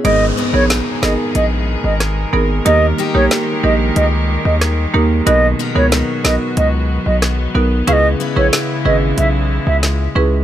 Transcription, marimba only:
X:1
M:4/4
L:1/16
Q:1/4=92
K:G#m
V:1 name="Marimba"
[B,DGA]3 [B,DGA] z2 [B,DGA] z6 z [B,DGA] z | [A,D=GA]3 [A,DGA] z2 [A,DGA] z6 z [A,DGA] z | [B,DFA]3 [B,DFA] z2 [B,DFA] z6 z [B,DFA] z | [CEGB]3 [CEGB] z2 [CEGB] z6 z [CEGB] z |]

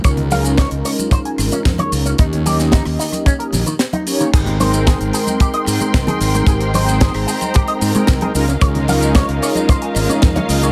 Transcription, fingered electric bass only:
X:1
M:4/4
L:1/16
Q:1/4=112
K:Ab
V:1 name="Fingered electric bass" clef=bass
D,,4- D,, D,, z4 A,,, z F,, z D,,2 | E,,4- E,, E,, z4 B,,, z4 z | A,,,4- A,,, A,,, z4 A,, z C,, z A,,,2 | A,,,4- A,,, A,,, z4 A,, z C,, z D,,2 |
D,,4- D,, D,, z4 A,,, z F,, z D,,2 |]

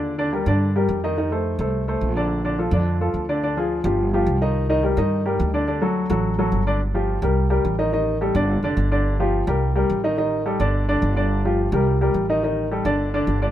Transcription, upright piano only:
X:1
M:4/4
L:1/8
Q:1/4=213
K:Gm
V:1 name="Upright piano"
[D,Dd] [D,Dd] [G,GB] [D,Dd]2 [G,GB]2 [E,Ee] | [E,Ee] [A,Ac]2 [A,Ac]2 [A,Ac]2 [D,Dd]- | [D,Dd] [D,Dd] [F,FA] [D,Dd]2 [F,FA]2 [D,Dd] | [D,Dd] [F,F_A]2 [F,FG]2 [F,FG]2 [E,Ee]- |
[E,Ee] [E,Ee] [G,GB] [E,Ee]2 [G,GB]2 [D,Dd] | [D,Dd] [^F,^FA]2 [F,FA]2 [F,FA]2 [D,Dd] | z [F,FG]2 [G,GB]2 [G,GB]2 [E,Ee] | [E,Ee]2 [G,GA] [D,Dd]2 [D,Dd]2 [D,Dd]- |
[D,Dd] [F,FG]2 [G,GB]2 [G,GB]2 [E,Ee] | [E,Ee]2 [G,GA] [D,Dd]2 [D,Dd]2 [D,Dd]- | [D,Dd] [F,FG]2 [G,GB]2 [G,GB]2 [E,Ee] | [E,Ee]2 [G,GA] [D,Dd]2 [D,Dd]2 [D,Dd] |]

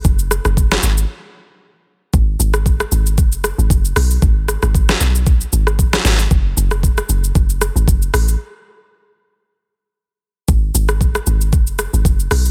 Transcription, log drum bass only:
X:1
M:4/4
L:1/16
Q:"Swing 16ths" 1/4=115
K:G#phr
V:1 name="Log drum bass" clef=bass
F,,,3 F,,,3 G,,,2 z8 | G,,,2 G,,,4 G,,,2 F,,,3 G,,, F,,,2 B,,,2 | G,,,3 G,,,3 B,,,4 G,,,4 G,,,2 | F,,,2 F,,,4 F,,,2 F,,,3 G,,, F,,,2 A,,,2 |
z16 | G,,,2 G,,,4 G,,,2 F,,,3 G,,, F,,,2 B,,,2 |]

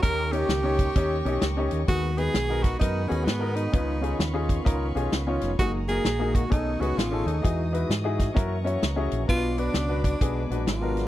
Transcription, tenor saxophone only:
X:1
M:4/4
L:1/8
Q:"Swing" 1/4=130
K:F#
V:1 name="Tenor saxophone"
A =G6 z | F G2 F D C B, D- | D2 z6 | F G2 F D F E D- |
D2 z6 | E =D2 D2 z E2 |]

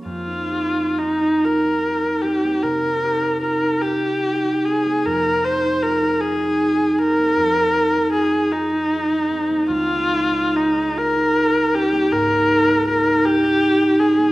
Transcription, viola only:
X:1
M:12/8
L:1/8
Q:3/8=51
K:Fm
V:1 name="Viola"
F2 E B2 G B2 B G2 A | B c B A2 B3 A E3 | F2 E B2 G B2 B G2 A |]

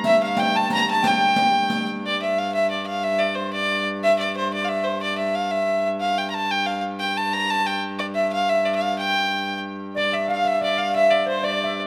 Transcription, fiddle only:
X:1
M:6/8
L:1/16
Q:3/8=121
K:Gdor
V:1 name="Fiddle"
e2 f2 g2 a2 b2 a2 | g8- g2 z2 | d2 e2 f2 e2 d2 f2 | e2 d2 c2 d4- d/2 z3/2 |
e2 d2 c2 d3/2 f/2 e2 c2 | d2 e2 f2 e4- e/2 z3/2 | f2 g3/2 b/2 a2 g2 f2 z2 | g2 a2 b2 a2 g2 z2 |
d2 e2 f2 e2 d e f2 | g8 z4 | d2 e2 f2 e2 d2 f2 | e2 d2 c2 d4- d/2 z3/2 |]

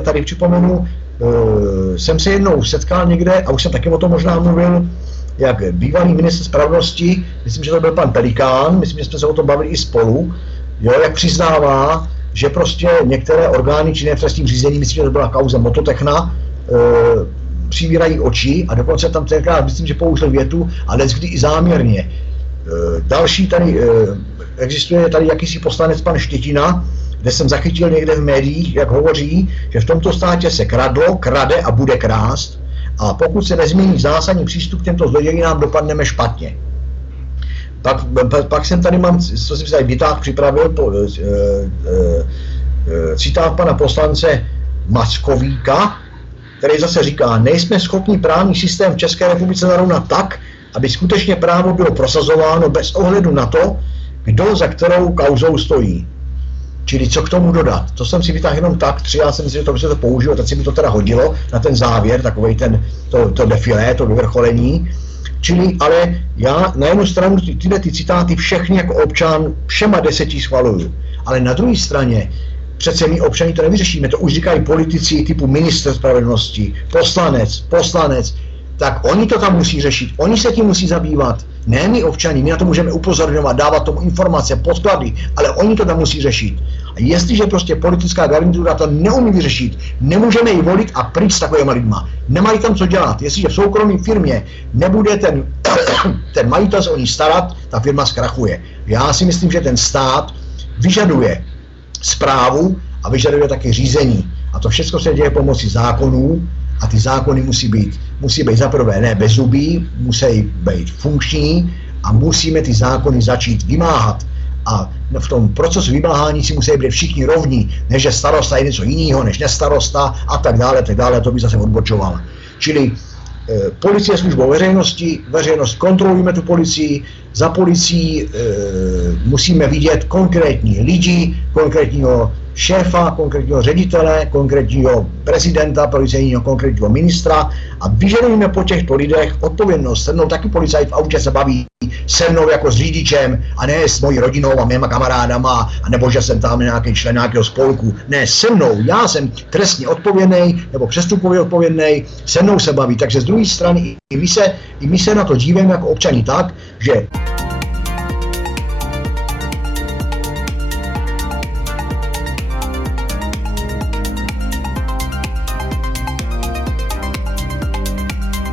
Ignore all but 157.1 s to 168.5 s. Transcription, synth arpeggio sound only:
X:1
M:4/4
L:1/16
Q:1/4=126
K:Bbmix
V:1 name="Synth arpeggio sound"
[Bb] [Bb] [bb'] f' [Bb] f' d' [bb'] [Bb] [Bb] [bb'] [bb'] [Bb] d' d' [dd'] | [Bb] [Bb] [dd'] [bb'] [Bb] f' [bb'] [bb'] f' [Bb] [Bb] [bb'] f' f' [bb'] [bb'] | [Bb] [Bb] [bb'] f' [Bb] f' d' [bb'] [Bb] [Bb] [bb'] [bb'] [Bb] d' d' [dd'] | [Bb] [Bb] [dd'] [bb'] [Bb] f' [bb'] [bb'] f' [Bb] [Bb] [bb'] f' f' [bb'] [bb'] |
[cc'] [cc'] c' f' [cc'] f' e' c' [cc'] [cc'] c' c' [cc'] e' e' [ee'] | [cc'] [cc'] [ee'] c' [cc'] f' c' c' f' [cc'] [cc'] c' f' f' c' c' |]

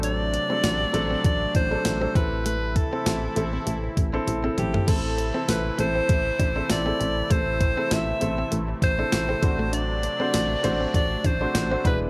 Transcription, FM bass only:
X:1
M:4/4
L:1/8
Q:"Swing 16ths" 1/4=99
K:Ador
V:1 name="FM bass" clef=bass
A,,,2 A,,, A,,, A,,, A,,, A,,, A,,,- | A,,,2 A,,, A,,, A,,, A,,, A,,, A,,, | A,,,2 A,,, A,,, A,,, A,,, A,,, A,,, | A,,,2 A,,, A,,, A,,, A,,, A,,, A,,,- |
A,,,2 A,,, A,,, A,,, A,,, A,,, E,,, |]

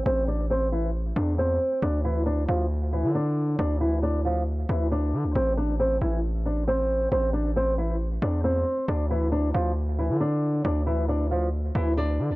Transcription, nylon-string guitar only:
X:1
M:4/4
L:1/8
Q:1/4=136
K:Ddor
V:1 name="Nylon-string guitar"
[Cc] [Dd] [Cc] [E,E] z [Dd] [Cc]2 | [Dd] [E,E] [Dd] [F,F] z [E,E] [Dd]2 | [Dd] [E,E] [Dd] [F,F] z [E,E] [Dd]2 | [Cc] [Dd] [Cc] [E,E] z [Dd] [Cc]2 |
[Cc] [Dd] [Cc] [E,E] z [Dd] [Cc]2 | [Dd] [E,E] [Dd] [F,F] z [E,E] [Dd]2 | [Dd] [E,E] [Dd] [F,F] z [E,E] [Dd]2 |]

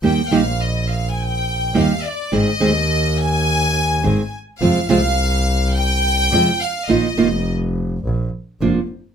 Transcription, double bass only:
X:1
M:4/4
L:1/8
Q:1/4=105
K:Eb
V:1 name="Double bass" clef=bass
E,, B,,,4- B,,, E,, z | A,,, E,,4- E,, A,,, z | F,, C,,4- C,, F,, z | B,,, F,,,3 B,,, z F,,, z |]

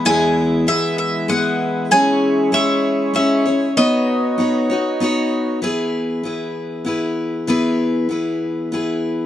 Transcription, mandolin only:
X:1
M:3/4
L:1/8
Q:1/4=97
K:E
V:1 name="Mandolin"
g2 e e f2 | g2 e2 e2 | d4 z2 | z6 |
z6 |]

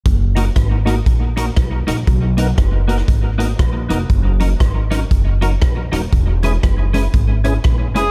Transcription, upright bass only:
X:1
M:4/4
L:1/8
Q:"Swing" 1/4=118
K:F#mix
V:1 name="Upright bass" clef=bass
F,,,2 G,,,2 A,,,2 B,,, A,,, | B,,,2 F,,,2 G,,,2 A,,, ^E,,, | F,,,2 G,,,2 F,,,2 A,,, D,,, | E,,,2 F,,,2 G,,,2 A,,, ^E,,, |]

